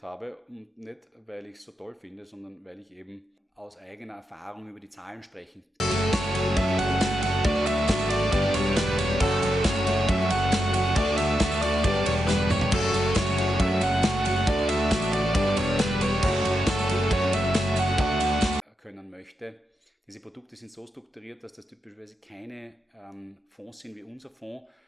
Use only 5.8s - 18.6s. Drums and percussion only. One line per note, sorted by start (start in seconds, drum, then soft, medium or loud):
5.81 tambourine soft
5.91 ride medium
5.91 tambourine medium
6.13 kick medium
6.13 snare loud
6.13 ride medium
6.13 tambourine loud
6.24 tambourine medium
6.35 ride medium
6.57 kick medium
6.57 ride loud
6.79 ride medium
6.90 tambourine soft
7.01 snare loud
7.01 ride medium
7.01 tambourine medium
7.23 ride medium
7.23 tambourine medium
7.34 tambourine soft
7.44 kick loud
7.44 ride loud
7.55 tambourine soft
7.66 ride medium
7.66 tambourine medium
7.78 tambourine soft
7.88 kick medium
7.88 snare loud
7.88 ride loud
7.88 tambourine loud
7.99 tambourine medium
8.10 ride medium
8.32 kick medium
8.32 ride loud
8.54 ride medium
8.54 tambourine medium
8.65 tambourine soft
8.76 snare loud
8.76 ride loud
8.76 tambourine loud
8.99 ride medium
8.99 tambourine medium
9.10 tambourine soft
9.20 kick loud
9.20 crash loud
9.32 tambourine soft
9.42 ride medium
9.42 tambourine medium
9.64 kick medium
9.64 snare loud
9.64 ride medium
9.64 tambourine loud
9.76 tambourine medium
9.87 ride medium
10.09 kick medium
10.09 ride medium
10.30 ride medium
10.30 tambourine medium
10.52 snare loud
10.52 ride loud
10.52 tambourine medium
10.73 ride medium
10.73 tambourine medium
10.85 tambourine soft
10.96 kick loud
10.96 ride loud
11.07 tambourine soft
11.18 ride medium
11.18 tambourine medium
11.40 kick medium
11.40 snare loud
11.40 ride loud
11.40 tambourine medium
11.52 tambourine medium
11.62 ride medium
11.73 tambourine soft
11.84 kick medium
11.84 ride loud
11.95 tambourine soft
12.06 ride medium
12.06 tambourine medium
12.18 tambourine soft
12.29 snare medium
12.29 tambourine medium
12.50 mid tom medium
12.50 tambourine medium
12.61 floor tom medium
12.72 kick loud
12.72 crash loud
12.84 tambourine soft
12.94 ride medium
12.94 tambourine medium
13.05 tambourine soft
13.15 kick medium
13.15 snare loud
13.15 ride medium
13.15 tambourine medium
13.26 tambourine medium
13.38 ride medium
13.60 kick medium
13.60 ride medium
13.81 ride medium
13.81 tambourine medium
13.92 tambourine soft
14.03 snare loud
14.03 ride medium
14.03 tambourine medium
14.25 ride medium
14.25 tambourine medium
14.36 tambourine soft
14.47 kick loud
14.47 ride loud
14.59 tambourine soft
14.69 ride medium
14.69 tambourine medium
14.81 tambourine soft
14.91 kick medium
14.91 snare loud
14.91 ride loud
14.91 tambourine loud
15.02 tambourine medium
15.13 ride medium
15.35 kick medium
15.35 ride loud
15.57 ride medium
15.57 tambourine medium
15.68 tambourine soft
15.79 snare loud
15.79 ride loud
15.79 tambourine loud
16.01 ride medium
16.01 tambourine medium
16.23 kick loud
16.23 crash loud
16.34 tambourine soft
16.45 ride medium
16.45 tambourine medium
16.57 tambourine soft
16.67 kick medium
16.67 snare loud
16.67 ride loud
16.67 tambourine loud
16.79 tambourine medium
16.89 ride medium
17.11 kick medium
17.11 ride loud
17.33 ride medium
17.33 tambourine medium
17.44 tambourine soft
17.54 snare loud
17.54 ride medium
17.54 tambourine loud
17.76 ride medium
17.76 tambourine medium
17.87 tambourine soft
17.98 kick loud
17.98 ride medium
18.20 ride medium
18.20 tambourine medium
18.41 kick medium
18.41 snare loud
18.41 ride loud
18.41 tambourine loud
18.52 tambourine medium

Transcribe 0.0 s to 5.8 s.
habe und nicht, weil ich es so toll finde, sondern weil ich eben aus eigener Erfahrung über die Zahlen sprechen